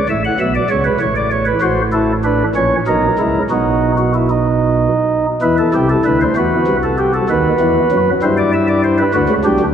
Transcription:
0.09 A1 A2 E5
0.25 F#5
0.40 B1 B2 E5
0.55 D5
0.70 C#2 C#3 C#5
0.85 B4
1.00 A1 A2 C#5
1.16 D5
1.31 C#5
1.46 B4
1.61 A1 A2 F#4 C5
1.92 E4 A4
2.24 D4 B4
2.55 A#1 A#2 C#4 C#5
2.87 B1 B2 D#4 A#4
3.19 C#2 C#3 E4
3.50 B1 B2 D#4 F#4
3.98 F#4
4.14 E4
4.30 D#4
5.42 E2 E3 E4 B4
5.58 A4
5.74 C2 C3 G4
5.90 A4
6.05 D2 D3 B4
6.21 C5
6.36 E2 E3 F#4 B4
6.67 C2 C3
6.83 A4
6.99 G4
7.14 A4
7.30 D#2 D#3 B4
7.60 E2 E3
7.92 F#2 F#3
8.22 G2 G3 E4 C5
8.38 D5
8.53 E5
8.68 D5
8.84 C5
8.99 B4
9.14 D2 D3 F#4 B4
9.29 C#2 C#3
9.45 B1 B2 D4 G4
9.60 D2 D3

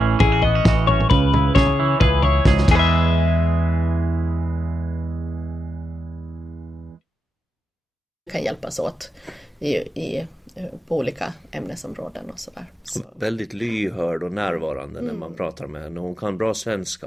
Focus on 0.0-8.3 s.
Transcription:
Already playing: A1 A2 G#4
0.00 E3 C#4
0.20 A1 E4 G#4, kick, floor tom
0.32 F#4
0.42 B3 D#5, floor tom
0.55 C#4
0.65 A1 E3 F#4, kick, snare, floor tom
0.87 C#4 C#5, mid tom
1.00 mid tom
1.10 C#2 C#3 B4, kick, floor tom
1.34 E4, floor tom, mid tom
1.55 C#3 G#4 C#5, kick, snare, mid tom
1.66 floor tom
1.79 E3 E4
2.00 C#2 G#4 B4, kick, floor tom
2.23 E4 C#5, floor tom
2.45 C#2 G#2 G#4, kick, snare
2.57 snare
2.67 E2 E3 G#4, kick, crash
2.73 G#3 B4
2.77 G#4 E5

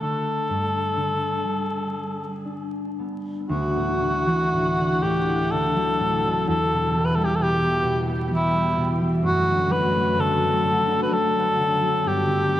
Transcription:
Already playing: A3
0.02 D3 A4
0.49 G2
0.97 D3
1.44 G3
2.45 D4
2.99 B3
3.49 D2 E3 D4 F#4 F#5
3.77 A2
4.01 D3
4.27 E3
4.52 A2
4.79 D3
5.02 A2 G4
5.27 E4
5.51 D3 A4
5.76 F#3
6.00 A2
6.24 D3
6.44 E2 B3 G4
6.48 A4
6.72 B2
6.95 E3
7.05 B4
7.15 G3 A4
7.24 G4
7.35 A4
7.40 B2 G4
7.62 E3
7.84 B2
8.07 B3
8.31 E3
8.35 E4
8.54 G3
8.77 B2
9.01 E3
9.21 F#2 D3 A3 F#4
9.25 F#4
9.48 D3
9.70 F#3 B4
9.93 A3
10.18 D3 A4
10.40 F#3
10.64 D3
10.87 D4
11.03 B4
11.12 F#3 A4
11.35 A3
11.59 D3
11.80 F#3
12.05 G2 B3 G4
12.27 D3
12.53 B3

